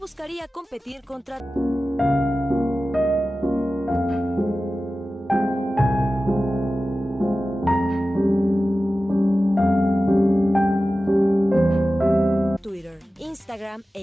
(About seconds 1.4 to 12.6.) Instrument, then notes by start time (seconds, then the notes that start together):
grand piano
Already playing: C#2 A#3 C#4 F4 F#5 G#5
1.56 A#3 C#4 F4
1.99 C#2 F5
2.50 A#3 C#4 F4
2.94 D#5
3.42 A#3 C#4 F4
3.88 F2 F5
4.37 G#3 C4 F4
5.30 G#3 C4 F4 G5
5.77 C2 G#5
6.27 G#3 C4 F4
7.20 G#3 C4 F4
7.62 F2
7.67 A#5
8.15 G3 C#4 G4
9.09 G3 C#4 G4
9.57 F2 F5
10.08 G3 C#4 G4
10.55 G5
11.07 G3 C#4 G4
11.51 E2 C5
12.00 G3 C4 G4 E5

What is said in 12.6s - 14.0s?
Twitter, Instagram e